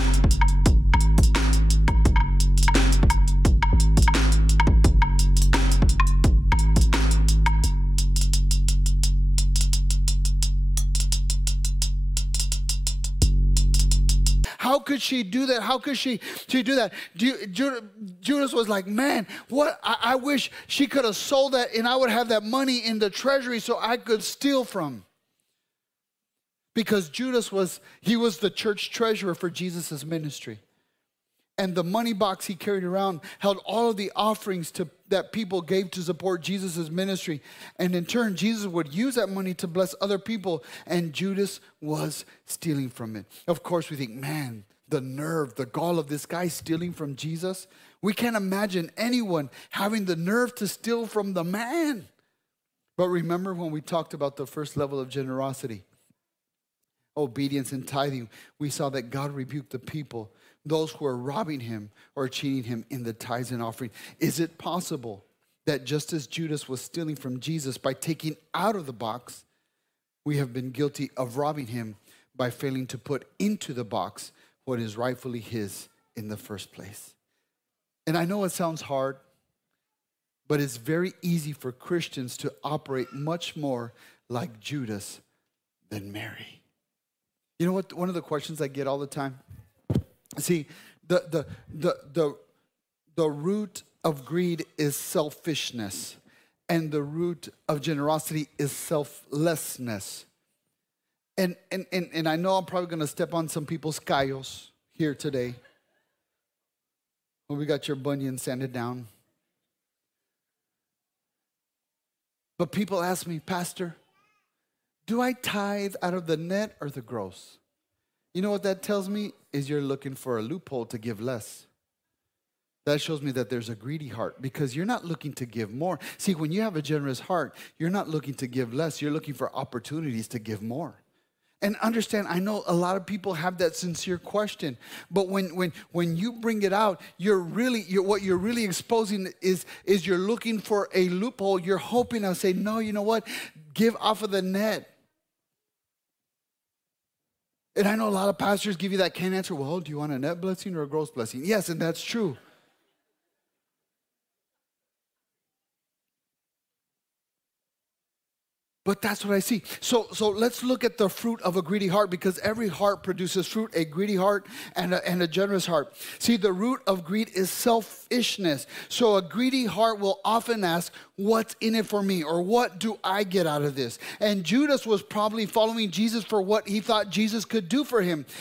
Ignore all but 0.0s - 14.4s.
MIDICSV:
0, 0, Header, 1, 3, 480
1, 0, Start_track
1, 0, Tempo, 348837
1, 907, Time_signature, 4, 2, 24, 8
1, 19878, End_track
2, 0, Start_track
2, 0, Title_t, "808-style bass"
2, 0, Program_c, 0, 38
2, 0, Note_on_c, 0, 30, 104
2, 1271, Note_off_c, 0, 30, 0
2, 1290, Note_on_c, 0, 32, 87
2, 2815, Note_off_c, 0, 32, 0
2, 2826, Note_on_c, 0, 30, 96
2, 5111, Note_off_c, 0, 30, 0
2, 5128, Note_on_c, 0, 32, 88
2, 6654, Note_off_c, 0, 32, 0
2, 6665, Note_on_c, 0, 30, 99
2, 8951, Note_off_c, 0, 30, 0
2, 8971, Note_on_c, 0, 32, 88
2, 10495, Note_off_c, 0, 32, 0
2, 10506, Note_on_c, 0, 30, 85
2, 18167, Note_off_c, 0, 30, 0
2, 18187, Note_on_c, 0, 30, 89
2, 19878, Note_off_c, 0, 30, 0
2, 19878, End_track
3, 0, Start_track
3, 0, Title_t, "Drums"
3, 187, Note_on_c, 9, 42, 65
3, 325, Note_off_c, 9, 42, 0
3, 328, Note_on_c, 9, 36, 62
3, 425, Note_on_c, 9, 42, 80
3, 466, Note_off_c, 9, 36, 0
3, 563, Note_off_c, 9, 42, 0
3, 569, Note_on_c, 9, 77, 49
3, 664, Note_on_c, 9, 42, 36
3, 707, Note_off_c, 9, 77, 0
3, 802, Note_off_c, 9, 42, 0
3, 904, Note_on_c, 9, 42, 72
3, 905, Note_on_c, 9, 36, 118
3, 1042, Note_off_c, 9, 42, 0
3, 1043, Note_off_c, 9, 36, 0
3, 1287, Note_on_c, 9, 77, 72
3, 1383, Note_on_c, 9, 42, 72
3, 1425, Note_off_c, 9, 77, 0
3, 1521, Note_off_c, 9, 42, 0
3, 1623, Note_on_c, 9, 42, 49
3, 1625, Note_on_c, 9, 36, 62
3, 1696, Note_off_c, 9, 42, 0
3, 1696, Note_on_c, 9, 42, 64
3, 1763, Note_off_c, 9, 36, 0
3, 1834, Note_off_c, 9, 42, 0
3, 1865, Note_on_c, 9, 38, 116
3, 1865, Note_on_c, 9, 42, 77
3, 1865, Note_on_c, 9, 77, 48
3, 2003, Note_off_c, 9, 38, 0
3, 2003, Note_off_c, 9, 42, 0
3, 2003, Note_off_c, 9, 77, 0
3, 2105, Note_on_c, 9, 42, 60
3, 2243, Note_off_c, 9, 42, 0
3, 2345, Note_on_c, 9, 42, 76
3, 2482, Note_off_c, 9, 42, 0
3, 2585, Note_on_c, 9, 36, 107
3, 2585, Note_on_c, 9, 42, 34
3, 2585, Note_on_c, 9, 77, 70
3, 2723, Note_off_c, 9, 36, 0
3, 2723, Note_off_c, 9, 42, 0
3, 2723, Note_off_c, 9, 77, 0
3, 2826, Note_on_c, 9, 36, 113
3, 2826, Note_on_c, 9, 42, 74
3, 2963, Note_off_c, 9, 36, 0
3, 2963, Note_off_c, 9, 42, 0
3, 2970, Note_on_c, 9, 77, 44
3, 2983, Note_off_c, 9, 77, 0
3, 2983, Note_on_c, 9, 77, 38
3, 3031, Note_off_c, 9, 77, 0
3, 3031, Note_on_c, 9, 77, 31
3, 3168, Note_off_c, 9, 77, 0
3, 3305, Note_on_c, 9, 42, 73
3, 3443, Note_off_c, 9, 42, 0
3, 3544, Note_on_c, 9, 42, 47
3, 3615, Note_off_c, 9, 42, 0
3, 3615, Note_on_c, 9, 42, 64
3, 3687, Note_on_c, 9, 77, 75
3, 3753, Note_off_c, 9, 42, 0
3, 3785, Note_on_c, 9, 38, 114
3, 3785, Note_on_c, 9, 42, 76
3, 3824, Note_off_c, 9, 77, 0
3, 3923, Note_off_c, 9, 38, 0
3, 3923, Note_off_c, 9, 42, 0
3, 4024, Note_on_c, 9, 42, 58
3, 4162, Note_off_c, 9, 42, 0
3, 4168, Note_on_c, 9, 36, 60
3, 4266, Note_on_c, 9, 42, 75
3, 4266, Note_on_c, 9, 77, 48
3, 4306, Note_off_c, 9, 36, 0
3, 4404, Note_off_c, 9, 42, 0
3, 4404, Note_off_c, 9, 77, 0
3, 4508, Note_on_c, 9, 42, 34
3, 4646, Note_off_c, 9, 42, 0
3, 4746, Note_on_c, 9, 36, 107
3, 4748, Note_on_c, 9, 42, 71
3, 4883, Note_off_c, 9, 36, 0
3, 4885, Note_off_c, 9, 42, 0
3, 4988, Note_on_c, 9, 77, 79
3, 5125, Note_off_c, 9, 77, 0
3, 5228, Note_on_c, 9, 42, 74
3, 5365, Note_off_c, 9, 42, 0
3, 5465, Note_on_c, 9, 42, 50
3, 5466, Note_on_c, 9, 36, 56
3, 5536, Note_off_c, 9, 42, 0
3, 5536, Note_on_c, 9, 42, 63
3, 5603, Note_off_c, 9, 36, 0
3, 5609, Note_on_c, 9, 77, 51
3, 5674, Note_off_c, 9, 42, 0
3, 5707, Note_on_c, 9, 38, 112
3, 5707, Note_on_c, 9, 42, 74
3, 5746, Note_off_c, 9, 77, 0
3, 5844, Note_off_c, 9, 38, 0
3, 5844, Note_off_c, 9, 42, 0
3, 5945, Note_on_c, 9, 42, 58
3, 6083, Note_off_c, 9, 42, 0
3, 6183, Note_on_c, 9, 42, 76
3, 6321, Note_off_c, 9, 42, 0
3, 6325, Note_on_c, 9, 77, 73
3, 6425, Note_on_c, 9, 36, 95
3, 6463, Note_off_c, 9, 77, 0
3, 6563, Note_off_c, 9, 36, 0
3, 6665, Note_on_c, 9, 36, 109
3, 6665, Note_on_c, 9, 42, 73
3, 6802, Note_off_c, 9, 36, 0
3, 6803, Note_off_c, 9, 42, 0
3, 6905, Note_on_c, 9, 77, 54
3, 7043, Note_off_c, 9, 77, 0
3, 7143, Note_on_c, 9, 42, 72
3, 7281, Note_off_c, 9, 42, 0
3, 7384, Note_on_c, 9, 42, 49
3, 7454, Note_off_c, 9, 42, 0
3, 7454, Note_on_c, 9, 42, 63
3, 7592, Note_off_c, 9, 42, 0
3, 7623, Note_on_c, 9, 38, 109
3, 7623, Note_on_c, 9, 42, 75
3, 7623, Note_on_c, 9, 77, 79
3, 7761, Note_off_c, 9, 38, 0
3, 7761, Note_off_c, 9, 42, 0
3, 7761, Note_off_c, 9, 77, 0
3, 7865, Note_on_c, 9, 42, 60
3, 8002, Note_off_c, 9, 42, 0
3, 8009, Note_on_c, 9, 36, 56
3, 8107, Note_on_c, 9, 42, 77
3, 8147, Note_off_c, 9, 36, 0
3, 8245, Note_off_c, 9, 42, 0
3, 8251, Note_on_c, 9, 77, 54
3, 8350, Note_on_c, 9, 42, 36
3, 8389, Note_off_c, 9, 77, 0
3, 8487, Note_off_c, 9, 42, 0
3, 8587, Note_on_c, 9, 36, 113
3, 8587, Note_on_c, 9, 42, 76
3, 8724, Note_off_c, 9, 42, 0
3, 8725, Note_off_c, 9, 36, 0
3, 8970, Note_on_c, 9, 77, 86
3, 9065, Note_on_c, 9, 42, 76
3, 9107, Note_off_c, 9, 77, 0
3, 9203, Note_off_c, 9, 42, 0
3, 9304, Note_on_c, 9, 42, 49
3, 9307, Note_on_c, 9, 36, 57
3, 9374, Note_off_c, 9, 42, 0
3, 9374, Note_on_c, 9, 42, 65
3, 9445, Note_off_c, 9, 36, 0
3, 9511, Note_off_c, 9, 42, 0
3, 9544, Note_on_c, 9, 38, 113
3, 9544, Note_on_c, 9, 42, 78
3, 9544, Note_on_c, 9, 77, 53
3, 9682, Note_off_c, 9, 38, 0
3, 9682, Note_off_c, 9, 42, 0
3, 9682, Note_off_c, 9, 77, 0
3, 9785, Note_on_c, 9, 42, 63
3, 9922, Note_off_c, 9, 42, 0
3, 10024, Note_on_c, 9, 42, 81
3, 10162, Note_off_c, 9, 42, 0
3, 10268, Note_on_c, 9, 42, 36
3, 10268, Note_on_c, 9, 77, 83
3, 10405, Note_off_c, 9, 42, 0
3, 10405, Note_off_c, 9, 77, 0
3, 10508, Note_on_c, 9, 42, 73
3, 10645, Note_off_c, 9, 42, 0
3, 10986, Note_on_c, 9, 42, 72
3, 11123, Note_off_c, 9, 42, 0
3, 11231, Note_on_c, 9, 42, 47
3, 11301, Note_off_c, 9, 42, 0
3, 11301, Note_on_c, 9, 42, 64
3, 11439, Note_off_c, 9, 42, 0
3, 11468, Note_on_c, 9, 42, 73
3, 11606, Note_off_c, 9, 42, 0
3, 11710, Note_on_c, 9, 42, 58
3, 11848, Note_off_c, 9, 42, 0
3, 11950, Note_on_c, 9, 42, 73
3, 12088, Note_off_c, 9, 42, 0
3, 12192, Note_on_c, 9, 42, 34
3, 12329, Note_off_c, 9, 42, 0
3, 12431, Note_on_c, 9, 42, 70
3, 12569, Note_off_c, 9, 42, 0
3, 12909, Note_on_c, 9, 42, 71
3, 13047, Note_off_c, 9, 42, 0
3, 13150, Note_on_c, 9, 42, 49
3, 13220, Note_off_c, 9, 42, 0
3, 13220, Note_on_c, 9, 42, 65
3, 13358, Note_off_c, 9, 42, 0
3, 13391, Note_on_c, 9, 42, 74
3, 13528, Note_off_c, 9, 42, 0
3, 13629, Note_on_c, 9, 42, 61
3, 13766, Note_off_c, 9, 42, 0
3, 13868, Note_on_c, 9, 42, 74
3, 14005, Note_off_c, 9, 42, 0
3, 14106, Note_on_c, 9, 42, 34
3, 14243, Note_off_c, 9, 42, 0
3, 14345, Note_on_c, 9, 42, 70
3, 14483, Note_off_c, 9, 42, 0
3, 14824, Note_on_c, 9, 42, 70
3, 14962, Note_off_c, 9, 42, 0
3, 15067, Note_on_c, 9, 42, 49
3, 15137, Note_off_c, 9, 42, 0
3, 15137, Note_on_c, 9, 42, 61
3, 15274, Note_off_c, 9, 42, 0
3, 15305, Note_on_c, 9, 42, 72
3, 15442, Note_off_c, 9, 42, 0
3, 15546, Note_on_c, 9, 42, 59
3, 15684, Note_off_c, 9, 42, 0
3, 15785, Note_on_c, 9, 42, 71
3, 15923, Note_off_c, 9, 42, 0
3, 16024, Note_on_c, 9, 42, 35
3, 16162, Note_off_c, 9, 42, 0
3, 16263, Note_on_c, 9, 42, 68
3, 16401, Note_off_c, 9, 42, 0
3, 16744, Note_on_c, 9, 42, 67
3, 16882, Note_off_c, 9, 42, 0
3, 16985, Note_on_c, 9, 42, 46
3, 17056, Note_off_c, 9, 42, 0
3, 17056, Note_on_c, 9, 42, 61
3, 17194, Note_off_c, 9, 42, 0
3, 17226, Note_on_c, 9, 42, 69
3, 17363, Note_off_c, 9, 42, 0
3, 17465, Note_on_c, 9, 42, 57
3, 17603, Note_off_c, 9, 42, 0
3, 17706, Note_on_c, 9, 42, 71
3, 17843, Note_off_c, 9, 42, 0
3, 17947, Note_on_c, 9, 42, 31
3, 18084, Note_off_c, 9, 42, 0
3, 18188, Note_on_c, 9, 42, 66
3, 18325, Note_off_c, 9, 42, 0
3, 18668, Note_on_c, 9, 42, 67
3, 18806, Note_off_c, 9, 42, 0
3, 18909, Note_on_c, 9, 42, 43
3, 18981, Note_off_c, 9, 42, 0
3, 18981, Note_on_c, 9, 42, 55
3, 19118, Note_off_c, 9, 42, 0
3, 19146, Note_on_c, 9, 42, 65
3, 19284, Note_off_c, 9, 42, 0
3, 19391, Note_on_c, 9, 42, 54
3, 19528, Note_off_c, 9, 42, 0
3, 19628, Note_on_c, 9, 42, 66
3, 19766, Note_off_c, 9, 42, 0
3, 19878, End_track
0, 0, End_of_file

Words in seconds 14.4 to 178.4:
How could she do that? How could she, she do that? Judas was like, man, what I, I wish she could have sold that and I would have that money in the treasury so I could steal from. Because Judas was, he was the church treasurer for Jesus' ministry. And the money box he carried around held all of the offerings to, that people gave to support Jesus' ministry. And in turn, Jesus would use that money to bless other people, and Judas was stealing from it. Of course, we think, man, the nerve, the gall of this guy stealing from Jesus. We can't imagine anyone having the nerve to steal from the man. But remember when we talked about the first level of generosity, obedience and tithing, we saw that God rebuked the people, those who are robbing him or cheating him in the tithes and offering. Is it possible that just as Judas was stealing from Jesus by taking out of the box, we have been guilty of robbing him by failing to put into the box what is rightfully his in the first place. And I know it sounds hard, but it's very easy for Christians to operate much more like Judas than Mary. You know what? One of the questions I get all the time. See, the the the the the root of greed is selfishness, and the root of generosity is selflessness. And, and, and, and I know I'm probably going to step on some people's callos here today. When we got your bunion sanded down. But people ask me, Pastor, do I tithe out of the net or the gross? You know what that tells me? Is you're looking for a loophole to give less. That shows me that there's a greedy heart because you're not looking to give more. See, when you have a generous heart, you're not looking to give less, you're looking for opportunities to give more. And understand, I know a lot of people have that sincere question, but when when when you bring it out, you're really you're, what you're really exposing is is you're looking for a loophole. You're hoping I'll say, no, you know what? Give off of the net. And I know a lot of pastors give you that canned answer. Well, do you want a net blessing or a gross blessing? Yes, and that's true. But that's what I see. So, so let's look at the fruit of a greedy heart because every heart produces fruit a greedy heart and a, and a generous heart. See, the root of greed is selfishness. So, a greedy heart will often ask, What's in it for me? Or what do I get out of this? And Judas was probably following Jesus for what he thought Jesus could do for him.